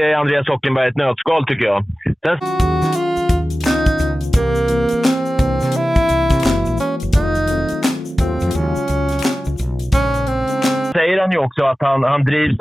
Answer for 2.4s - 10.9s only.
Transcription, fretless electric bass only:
2.60 2.80 D#2 medium
2.82 2.93 D#3 medium
3.17 muted fretless electric bass stroke soft
3.30 3.65 D#2 medium
3.65 3.87 C#2 loud
3.87 3.98 B1 medium
4.00 4.30 C#2 medium
4.35 4.85 C2 medium
4.93 muted fretless electric bass stroke soft
5.40 5.59 C2 medium
5.62 5.92 C3 medium
6.10 6.29 C2 medium
6.31 6.42 C3 medium
6.45 6.64 F#1 medium
6.67 6.78 A#1 medium
7.03 7.13 F#1 medium
7.14 7.64 F1 loud
7.72 muted fretless electric bass stroke soft
8.19 8.38 D#2 medium
8.42 8.52 F2 medium
8.55 8.73 D#2 medium
8.77 muted fretless electric bass stroke soft
8.89 9.19 C#2 medium
9.47 9.57 C#2 medium
9.59 9.89 B1 medium
9.93 10.43 A#1 medium

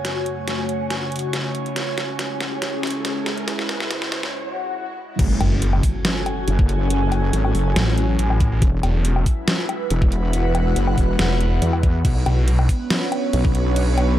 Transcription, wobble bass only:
5.19 5.39 F#1 loud
6.48 7.32 F#1 loud
7.33 7.53 G#1 loud
7.55 7.75 F#1 loud
8.62 8.82 E1 loud
9.90 10.75 E1 loud
10.76 10.96 F#1 loud
10.98 11.17 E1 loud
11.62 12.03 E2 loud
12.05 12.25 B1 loud
13.33 14.17 B1 loud

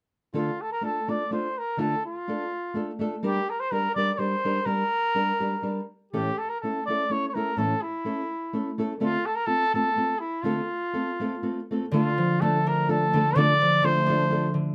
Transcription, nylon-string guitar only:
0.33 0.49 D3 medium
0.33 0.49 A3 medium
0.33 0.50 D4 medium
0.33 0.50 F4 medium
0.33 0.50 A4 medium
0.81 0.97 A3 soft
0.81 0.98 D4 soft
0.81 0.99 F4 soft
0.81 0.99 A4 soft
1.08 1.22 A3 soft
1.08 1.22 D4 soft
1.08 1.22 F4 soft
1.08 1.22 A4 medium
1.31 1.46 A3 soft
1.31 1.47 D4 soft
1.31 1.47 F4 medium
1.31 1.47 A4 soft
1.77 1.94 D3 medium
1.77 1.94 A3 medium
1.77 1.94 D4 medium
1.77 1.94 F4 medium
1.77 1.94 A4 soft
2.28 2.43 A3 soft
2.28 2.43 D4 soft
2.28 2.44 F4 soft
2.28 2.44 A4 medium
2.74 2.90 A3 soft
2.74 2.91 D4 soft
2.74 2.91 F4 medium
2.74 2.91 A4 soft
2.99 3.13 A3 medium
2.99 3.14 D4 soft
2.99 3.14 F4 medium
2.99 3.14 A4 medium
3.23 3.38 G3 medium
3.23 3.38 D4 medium
3.23 3.39 G4 medium
3.23 3.39 A#4 medium
3.71 3.87 G3 soft
3.71 3.87 D4 medium
3.71 3.87 G4 medium
3.71 3.88 A#4 medium
3.96 4.10 G3 medium
3.96 4.11 D4 medium
3.96 4.11 G4 medium
3.96 4.11 A#4 medium
4.18 4.34 G3 soft
4.18 4.35 D4 soft
4.18 4.35 G4 soft
4.18 4.35 A#4 medium
4.45 4.58 G3 soft
4.45 4.59 D4 medium
4.45 4.59 G4 medium
4.45 4.59 A#4 medium
4.66 4.82 G3 medium
4.66 4.83 D4 soft
4.66 4.83 G4 medium
4.66 4.83 A#4 medium
5.15 5.31 G3 soft
5.15 5.31 D4 soft
5.15 5.31 G4 soft
5.15 5.31 A#4 medium
5.40 5.55 G3 medium
5.40 5.55 D4 medium
5.40 5.55 G4 medium
5.40 5.55 A#4 medium
5.62 5.79 G3 soft
5.62 5.79 D4 medium
5.62 5.80 G4 medium
5.62 5.80 A#4 soft
6.13 6.30 A2 medium
6.13 6.29 E3 medium
6.13 6.29 A3 medium
6.13 6.30 C#4 medium
6.13 6.30 E4 medium
6.13 6.30 A4 medium
6.63 6.78 A3 soft
6.63 6.78 C#4 soft
6.63 6.79 E4 soft
6.63 6.79 A4 soft
6.88 7.02 A3 soft
6.88 7.03 C#4 soft
6.88 7.03 E4 soft
6.88 7.03 A4 medium
7.10 7.26 A3 soft
7.10 7.26 C#4 soft
7.10 7.26 E4 soft
7.10 7.26 A4 soft
7.35 7.49 A3 soft
7.35 7.49 C#4 soft
7.35 7.50 E4 soft
7.35 7.50 A4 soft
7.57 7.73 A2 medium
7.57 7.73 E3 soft
7.57 7.74 A3 soft
7.57 7.74 C#4 medium
7.57 7.73 E4 medium
7.57 7.74 A4 medium
8.05 8.21 A3 soft
8.05 8.21 C#4 soft
8.05 8.21 E4 medium
8.05 8.21 A4 soft
8.53 8.69 A3 medium
8.53 8.69 C#4 medium
8.53 8.69 E4 soft
8.53 8.69 A4 soft
8.78 8.92 A3 medium
8.78 8.92 C#4 medium
8.78 8.92 E4 medium
8.78 8.93 A4 medium
9.00 9.16 D3 medium
9.00 9.16 A3 medium
9.00 9.16 C4 medium
9.00 9.16 F4 medium
9.00 9.16 A4 medium
9.47 9.63 A3 soft
9.47 9.63 C4 soft
9.47 9.63 F4 medium
9.47 9.63 A4 medium
9.74 9.88 A3 soft
9.74 9.88 C4 soft
9.74 9.88 F4 medium
9.74 9.88 A4 medium
9.96 10.12 A3 soft
9.96 10.12 C4 soft
9.96 10.12 F4 medium
9.96 10.12 A4 soft
10.43 10.59 D3 medium
10.43 10.60 A3 medium
10.43 10.60 C4 medium
10.43 10.60 F4 medium
10.43 10.61 A4 medium
10.93 11.09 A3 soft
10.93 11.09 C4 soft
10.93 11.09 F4 soft
10.93 11.09 A4 soft
11.20 11.34 A3 medium
11.20 11.34 C4 medium
11.20 11.34 F4 medium
11.20 11.35 A4 medium
11.43 11.59 A3 soft
11.43 11.59 C4 soft
11.43 11.59 F4 soft
11.43 11.60 A4 soft
11.71 11.84 A3 soft
11.71 11.84 C4 soft
11.71 11.85 F4 soft
11.71 11.85 A4 medium
11.93 12.09 D3 medium
11.93 12.09 A3 medium
11.93 12.09 D4 medium
11.93 12.09 F4 medium
11.93 12.09 A4 medium
12.41 12.57 A3 medium
12.41 12.58 D4 medium
12.41 12.58 F4 medium
12.41 12.58 A4 medium
12.88 13.04 A3 soft
12.88 13.05 D4 soft
12.88 13.05 F4 medium
12.88 13.05 A4 medium
13.15 13.29 A3 medium
13.15 13.28 D4 medium
13.15 13.29 F4 medium
13.15 13.30 A4 medium
13.36 13.52 D3 medium
13.36 13.52 A3 medium
13.36 13.53 D4 medium
13.36 13.53 F4 medium
13.36 13.53 A4 medium
13.83 13.99 A3 medium
13.83 13.99 D4 medium
13.83 13.99 F4 medium
13.83 13.99 A4 medium
14.08 14.22 A3 medium
14.08 14.22 D4 medium
14.08 14.23 F4 medium
14.08 14.23 A4 medium
14.30 14.46 A3 medium
14.30 14.46 D4 soft
14.30 14.46 F4 medium
14.30 14.47 A4 medium

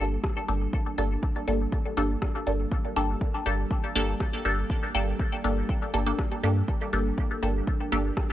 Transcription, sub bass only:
0.00 0.17 G1 loud
0.49 0.67 G1 medium
0.98 1.17 G1 loud
1.48 1.66 G1 medium
1.97 2.16 G1 loud
2.47 2.65 G1 medium
2.96 3.15 G1 loud
3.46 3.65 G1 medium
3.96 4.14 G1 loud
4.45 4.64 G1 medium
4.95 5.13 G1 loud
5.44 5.63 G1 medium
5.94 6.12 G1 loud
6.43 6.62 G2 medium
6.93 7.12 G1 loud
7.43 7.61 G1 medium
7.92 8.11 G1 medium

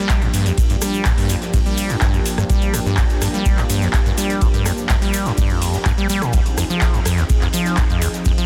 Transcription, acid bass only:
0.00 0.24 G3 medium
0.22 0.28 G2 medium
0.34 0.47 G2 medium
0.46 0.52 F2 medium
0.70 0.76 G2 medium
0.82 1.07 G3 medium
1.06 1.12 G2 medium
1.18 1.31 G2 medium
1.30 1.36 F2 medium
1.54 1.60 G2 medium
1.66 1.92 G3 medium
1.90 1.96 G2 medium
2.02 2.15 G2 medium
2.14 2.20 F2 medium
2.38 2.44 G2 medium
2.50 2.75 G3 medium
2.74 2.80 G2 medium
2.86 2.99 G2 medium
2.98 3.04 F2 medium
3.22 3.28 G2 medium
3.34 3.60 G3 medium
3.58 3.64 G2 medium
3.70 3.84 G2 medium
3.82 3.88 F2 medium
4.06 4.12 G2 medium
4.18 4.43 G3 medium
4.42 4.48 G2 medium
4.54 4.67 G2 medium
4.66 4.72 F2 medium
4.90 4.96 G2 medium
5.02 5.27 G3 medium
5.26 5.32 G2 medium
5.38 5.51 G2 medium
5.50 5.75 F2 medium
5.74 5.78 G2 medium
5.86 5.92 G2 loud
5.98 6.08 G3 loud
6.10 6.23 G3 loud
6.22 6.35 A#2 medium
6.34 6.40 D#2 medium
6.58 6.64 F2 medium
6.70 6.95 F3 medium
6.94 7.00 F2 medium
7.06 7.19 F2 medium
7.18 7.24 D#2 medium
7.42 7.48 F2 medium
7.54 7.79 F3 medium
7.78 7.84 F2 medium
7.90 8.03 F2 medium
8.02 8.08 D#2 medium
8.26 8.32 F2 medium
8.38 8.46 F3 medium

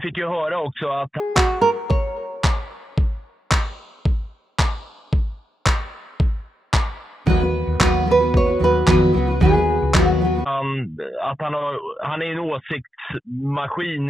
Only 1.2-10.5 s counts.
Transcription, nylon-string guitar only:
1.20 1.35 G#4 medium
1.36 1.61 F#4 medium
1.61 1.69 A#4 loud
1.90 2.66 C#5 medium
8.11 8.36 B4 medium
8.37 8.63 C#5 medium
8.64 9.45 B4 medium
9.42 9.97 G#4 medium
9.98 10.45 F#4 medium

